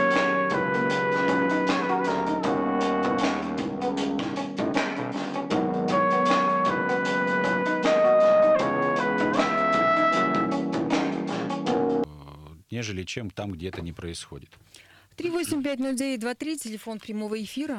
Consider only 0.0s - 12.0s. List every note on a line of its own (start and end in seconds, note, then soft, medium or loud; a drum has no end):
0.00 1.25 A#2 medium
0.00 1.24 D#3 medium
0.00 1.24 F#3 medium
0.00 2.45 B3 soft
0.00 1.26 C#4 medium
0.00 1.27 F#4 medium
0.00 2.45 G4 medium
0.00 0.56 C#5 loud
0.11 0.29 C#4 medium
0.11 closed hi-hat medium
0.16 finger snap medium
0.16 snare loud
0.50 1.46 C#2 medium
0.50 muted clean electric guitar stroke soft
0.50 kick loud
0.50 closed hi-hat medium
0.54 1.73 B4 loud
0.74 0.86 A#3 medium
0.74 closed hi-hat soft
0.90 muted clean electric guitar stroke soft
0.90 closed hi-hat medium
1.12 snare soft
1.12 closed hi-hat soft
1.28 2.44 A#2 soft
1.28 2.44 F#3 soft
1.28 1.44 C#4 medium
1.28 2.45 C#4 soft
1.28 2.44 D#4 soft
1.28 2.45 F#4 soft
1.28 kick medium
1.28 closed hi-hat medium
1.49 1.63 D#4 medium
1.49 closed hi-hat medium
1.67 finger snap medium
1.67 snare loud
1.67 closed hi-hat medium
1.71 1.83 C#5 medium
1.82 1.93 B4 medium
1.89 2.01 F#4 medium
1.89 2.01 A#4 medium
1.89 closed hi-hat soft
1.99 2.09 B4 medium
2.04 2.37 D2 medium
2.04 2.48 A#4 medium
2.04 muted clean electric guitar stroke soft
2.04 snare soft
2.04 closed hi-hat medium
2.26 2.39 D#4 medium
2.26 closed hi-hat soft
2.42 3.61 D#2 loud
2.42 5.47 D#3 medium
2.42 5.47 G3 medium
2.42 5.48 B3 medium
2.42 2.60 D#4 medium
2.42 3.99 F#4 loud
2.42 kick loud
2.42 closed hi-hat medium
2.46 5.49 C#4 medium
2.46 5.49 F#4 medium
2.81 muted clean electric guitar stroke soft
2.81 closed hi-hat medium
3.03 3.16 B3 medium
3.03 kick medium
3.03 closed hi-hat soft
3.18 3.36 C#4 medium
3.18 closed hi-hat medium
3.23 finger snap medium
3.23 snare loud
3.42 closed hi-hat soft
3.58 4.20 C#2 medium
3.58 muted clean electric guitar stroke soft
3.58 kick medium
3.58 closed hi-hat medium
3.81 3.93 B3 medium
3.81 closed hi-hat soft
3.97 muted clean electric guitar stroke soft
3.97 closed hi-hat medium
4.19 kick medium
4.19 snare soft
4.19 closed hi-hat soft
4.36 4.46 A1 soft
4.36 4.52 C#4 medium
4.36 closed hi-hat medium
4.57 4.72 A1 medium
4.57 4.70 D#4 medium
4.57 kick loud
4.57 closed hi-hat soft
4.74 4.90 C#4 medium
4.74 finger snap medium
4.74 snare loud
4.74 closed hi-hat medium
4.96 5.11 B1 medium
4.96 closed hi-hat soft
5.12 5.45 G1 medium
5.12 muted clean electric guitar stroke soft
5.12 snare soft
5.12 open hi-hat soft
5.34 5.47 C#4 medium
5.34 closed hi-hat soft
5.50 5.99 G#1 loud
5.50 7.77 D#3 medium
5.50 7.79 F#3 medium
5.50 7.78 G#3 medium
5.50 5.67 D#4 medium
5.50 kick loud
5.50 closed hi-hat medium
5.54 7.79 B3 medium
5.54 7.80 F#4 medium
5.74 closed hi-hat soft
5.88 6.71 C#5 loud
5.88 muted clean electric guitar stroke soft
5.88 kick medium
5.88 closed hi-hat medium
6.10 6.20 F#1 soft
6.10 6.24 B3 medium
6.10 closed hi-hat soft
6.25 6.44 C#4 medium
6.25 closed hi-hat medium
6.30 finger snap medium
6.30 snare loud
6.49 closed hi-hat soft
6.65 7.62 F#1 medium
6.65 muted clean electric guitar stroke soft
6.65 kick medium
6.65 closed hi-hat medium
6.70 7.84 B4 medium
6.89 7.01 B3 medium
6.89 closed hi-hat soft
7.05 muted clean electric guitar stroke soft
7.05 closed hi-hat medium
7.27 closed hi-hat soft
7.44 7.59 C#4 medium
7.44 kick medium
7.44 closed hi-hat medium
7.65 7.78 D#4 medium
7.65 closed hi-hat medium
7.82 8.59 D#3 soft
7.82 8.58 G#3 soft
7.82 8.60 A#3 soft
7.82 8.59 B3 soft
7.82 8.60 F#4 soft
7.82 8.57 D#5 loud
7.82 finger snap loud
7.82 snare loud
7.82 closed hi-hat medium
8.04 8.16 F#4 medium
8.04 closed hi-hat soft
8.20 8.53 C2 loud
8.20 muted clean electric guitar stroke soft
8.20 snare soft
8.20 closed hi-hat medium
8.42 8.54 D#4 medium
8.42 closed hi-hat soft
8.55 10.09 E3 medium
8.55 10.10 G#3 medium
8.55 8.63 C5 medium
8.55 closed hi-hat medium
8.60 9.71 C#2 loud
8.60 10.11 B3 medium
8.60 8.75 C#4 medium
8.60 10.11 C#4 medium
8.60 10.12 G#4 medium
8.60 9.01 C#5 loud
8.60 kick loud
8.82 closed hi-hat soft
8.96 9.40 B4 medium
8.96 muted clean electric guitar stroke soft
8.96 closed hi-hat medium
9.18 9.32 D#4 medium
9.18 kick medium
9.18 closed hi-hat soft
9.33 9.52 E4 medium
9.33 closed hi-hat medium
9.38 10.91 E5 loud
9.38 finger snap medium
9.38 snare loud
9.57 closed hi-hat soft
9.72 10.05 B1 loud
9.72 muted clean electric guitar stroke soft
9.72 kick medium
9.72 closed hi-hat medium
9.96 10.08 D#4 medium
9.96 closed hi-hat soft
10.12 10.45 F#1 loud
10.12 11.63 E3 medium
10.12 11.64 G3 medium
10.12 11.64 A#3 medium
10.12 11.65 C#4 medium
10.12 muted clean electric guitar stroke soft
10.12 closed hi-hat medium
10.17 11.66 F#4 medium
10.34 kick medium
10.34 closed hi-hat soft
10.51 10.62 G1 soft
10.51 10.67 C#4 medium
10.51 closed hi-hat medium
10.72 10.88 G1 medium
10.72 10.85 C#4 medium
10.72 kick loud
10.72 closed hi-hat medium
10.90 11.22 F#1 medium
10.90 11.05 D#4 medium
10.90 finger snap medium
10.90 snare loud
10.90 closed hi-hat medium
11.12 closed hi-hat soft
11.27 11.47 A#1 loud
11.27 muted clean electric guitar stroke soft
11.27 snare soft
11.27 closed hi-hat medium
11.50 11.62 C#4 medium
11.50 closed hi-hat soft
11.65 12.04 B1 medium
11.65 12.04 D#3 medium
11.65 12.04 A#3 medium
11.65 11.82 B3 medium
11.65 12.04 B3 medium
11.65 kick loud
11.65 closed hi-hat medium
11.69 12.04 C#4 medium
11.69 12.04 F#4 medium
11.89 closed hi-hat soft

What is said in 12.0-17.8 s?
нежели чем там, где это не происходит. 3850923, телефон прямого эфира.